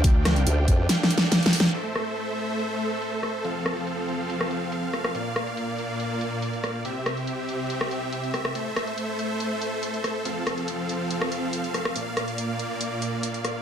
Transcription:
Already playing: D4 D5 F5 G5
0.04 D2, kick, closed hi-hat
0.25 cross-stick, snare, closed hi-hat
0.36 closed hi-hat
0.47 D2, closed hi-hat
0.68 F2, kick, closed hi-hat
0.89 snare, closed hi-hat
1.03 snare
1.10 closed hi-hat
1.18 snare
1.32 snare, closed hi-hat
1.43 snare, closed hi-hat
1.53 open hi-hat
1.60 snare
1.74 A3 A4 C5 E5, closed hi-hat, crash
1.96 cross-stick, closed hi-hat
2.07 closed hi-hat
2.17 closed hi-hat
2.38 closed hi-hat
2.59 closed hi-hat
2.81 closed hi-hat
3.02 closed hi-hat
3.13 closed hi-hat
3.23 cross-stick, closed hi-hat
3.44 F3 C4 F5, closed hi-hat
3.66 cross-stick, closed hi-hat
3.77 closed hi-hat
3.87 closed hi-hat
4.08 closed hi-hat
4.30 closed hi-hat
4.41 cross-stick
4.51 closed hi-hat
4.72 closed hi-hat
4.83 closed hi-hat
4.93 cross-stick, closed hi-hat
5.04 cross-stick
5.15 A#2 A#3 D5, closed hi-hat
5.36 cross-stick, closed hi-hat
5.47 closed hi-hat
5.57 closed hi-hat
5.79 closed hi-hat
6.00 closed hi-hat
6.21 closed hi-hat
6.42 closed hi-hat
6.53 closed hi-hat
6.64 cross-stick, closed hi-hat
6.85 C3 C4 G4 E5, closed hi-hat
7.06 cross-stick, closed hi-hat
7.17 closed hi-hat
7.27 closed hi-hat
7.49 closed hi-hat
7.70 closed hi-hat
7.81 cross-stick
7.91 closed hi-hat
8.13 closed hi-hat
8.24 closed hi-hat
8.34 cross-stick, closed hi-hat
8.45 cross-stick
8.55 A3 A4 C5, closed hi-hat
8.76 cross-stick, closed hi-hat
8.87 closed hi-hat
8.98 closed hi-hat
9.19 closed hi-hat
9.40 closed hi-hat
9.62 closed hi-hat
9.83 closed hi-hat
9.94 closed hi-hat
10.04 cross-stick, closed hi-hat
10.25 F3 C4 F5, closed hi-hat
10.47 cross-stick, closed hi-hat
10.58 closed hi-hat
10.68 closed hi-hat
10.89 closed hi-hat
11.11 closed hi-hat
11.21 cross-stick
11.32 closed hi-hat
11.53 closed hi-hat
11.64 closed hi-hat
11.74 cross-stick, closed hi-hat
11.85 cross-stick
11.96 A#2 A#3 D5, closed hi-hat
12.17 cross-stick, closed hi-hat
12.28 closed hi-hat
12.38 closed hi-hat
12.59 closed hi-hat
12.81 closed hi-hat
13.02 closed hi-hat
13.23 closed hi-hat
13.34 closed hi-hat
13.45 cross-stick, closed hi-hat

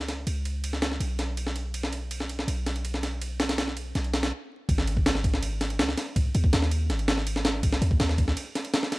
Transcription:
Already playing: C#2
0.08 snare, ride
0.27 C#2, ride
0.45 ride
0.64 ride
0.73 snare
0.82 snare, ride
0.92 snare
1.00 B1, ride
1.19 snare, ride
1.37 ride
1.47 snare
1.56 ride
1.74 ride
1.83 snare
1.93 ride
2.11 ride
2.20 snare
2.29 ride
2.39 snare
2.48 B1, ride
2.66 snare, ride
2.76 ride
2.85 ride
2.94 snare
3.03 snare, ride
3.21 ride
3.40 snare, ride
3.49 snare, ride
3.58 snare, ride
3.68 snare
3.77 ride
3.95 B1, snare, ride
4.04 ride
4.14 snare, ride
4.23 snare, ride
4.69 G#1, kick, ride
4.78 snare
4.87 ride
4.97 kick
5.06 snare, ride
5.15 snare
5.24 kick, ride
5.34 snare
5.43 ride
5.61 snare, ride
5.70 ride
5.79 C#2, snare, ride
5.89 snare
5.98 snare, ride
6.16 kick, ride
6.35 D#2, ride
6.44 kick
6.53 D#2, snare, ride
6.62 snare
6.71 ride
6.90 G#1, snare, ride
6.99 ride
7.08 snare, ride
7.18 snare
7.27 ride
7.36 snare
7.45 snare, ride
7.63 kick, ride
7.73 snare
7.82 D#2, ride
7.91 kick
8.00 D#2, snare, ride
8.09 snare
8.18 kick, ride
8.28 snare
8.37 ride
8.55 snare, ride
8.65 ride
8.74 snare, ride
8.83 snare
8.92 snare, ride

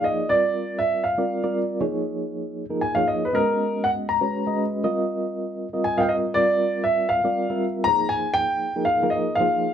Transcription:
Already playing: F3 A#3 D#4 G#4 D5
0.04 D#5
0.29 G3 C4 F4 A#4 D5
0.79 E5
1.04 F5
1.18 G3 C4 F4 A#4 D5
1.43 G3 C4 F4 A#4 D5
1.81 F3 A#3 D#4 G#4 C#5
2.70 F3 A#3 D#4 G#4 A#4
2.81 G#5
2.95 F3 A#3 D#4 G#4 C#5 F5
3.08 D#5
3.25 B4
3.33 G#3 B3 C#4 F#4 A#4 D#5
3.84 F#5
4.09 A#5
4.21 G#3 C#4 F#4 B4 C#5
4.46 G#3 C#4 F#4 B4 D#5
4.84 G3 C4 F4 A#4 D#5
5.73 G3 C4 F4 A#4 D#5
5.84 G#5
5.98 G3 C4 F4 A#4 D#5 F5 G5
6.03 F5
6.09 D#5
6.34 G3 C4 F4 A#4 D5
6.84 E5
7.09 F5
7.24 G3 C4 F4 A#4 D5
7.50 G3 C4 F4 A#4 E5
7.84 F3 A#3 D#4 G#4 C5 A#5
8.09 G#5
8.34 G5
8.76 F3 A#3 D#4 G#4 A#4
8.85 F5
9.02 F3 A#3 D#4 G#4 A#4
9.10 D#5
9.35 F5
9.40 F3 A#3 D#4 G#4 C5

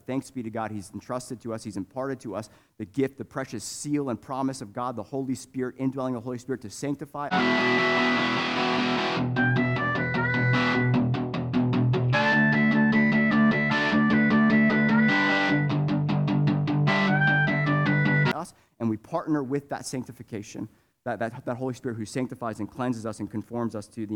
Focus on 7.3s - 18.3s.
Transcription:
Already playing: F#5
7.37 E2 B2 E3 E5
7.57 E2 B2 E3
7.78 E2 B2 E3
7.97 E2 B2 E3
8.18 E2 B2 E3
8.37 E2 B2 E3
8.57 E2 B2 E3
8.77 E2 B2 E3
8.97 E2 B2 E3
9.16 E2 B2
9.36 E2 B2 G5
9.56 E2 B2 E5
9.76 E2 B2 D5
9.95 E2 B2 B4
10.14 E2 B2 B4
10.34 E2 B2
10.54 E2 B2 E3
10.74 E2 B2
10.94 E2 B2
11.14 E2 B2
11.34 E2 B2
11.54 E2 B2
11.73 E2 B2
11.94 E2 B2
12.13 D3 A3 D4 A5
12.33 D3 A3
12.53 D3 A3 E5
12.72 D3 A3 A5
12.93 D3 A3 B5
13.12 D3 A3 E5
13.31 D3 A3 D5
13.51 D3 A3 E5
13.70 D3 A3 D4 A5
13.92 D3 A3 D5
14.10 D3 A3 B4
14.30 D3 A3 D5
14.50 D3 A3 E5
14.70 D3 A3 B4
14.88 D3 A3 B4
15.08 G2 D3 G3
15.29 G2 D3 G3
15.49 G2 D3
15.69 G2 D3
15.88 G2 D3
16.09 G2 D3
16.28 G2 D3
16.47 G2 D3
16.68 G2 D3
16.87 G2 D3 G3 E5
17.08 G2 D3 G5
17.27 G2 D3
17.47 G2 D3 E5
17.66 G2 D3 D5
17.86 G2 D3 B4
18.05 G2 D3 B4
18.25 B2 F#3 B3 B4

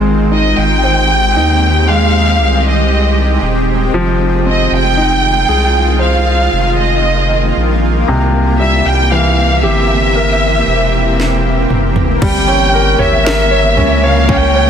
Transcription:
Already playing: G#1 D#3 G#3 C4 G4
0.31 D#4 D#5
0.58 G#1 G5
0.84 C5
1.35 D#2 D#4
1.88 G#3 F5
2.39 C2
2.69 D#5
3.41 D#1
3.92 F1 D#3 F3 F4
4.46 C4 D#5
4.71 F1
4.76 G5
4.97 D#4
5.49 C2 G#4
5.99 A#3 C5 F5
6.53 F1
6.81 D#5
7.57 A#1
8.08 C2 C3 E3 C4 G4
8.60 G3 E5
8.85 C2 G5
9.12 E3 F5
9.63 G1 G4 E5
10.15 A#4
10.67 E1
11.20 snare
11.69 F1, mid tom
11.96 floor tom
12.22 G1 C#3 G3 A#3 A#4 G5, kick, floor tom, crash
12.48 C#4
12.74 A#4
12.98 G1 C#5 E5, floor tom
13.25 A#4, snare
13.51 C#5
13.76 C#2 C#4, floor tom
14.03 C#5 F5
14.29 C#4 G5, kick
14.55 C#5

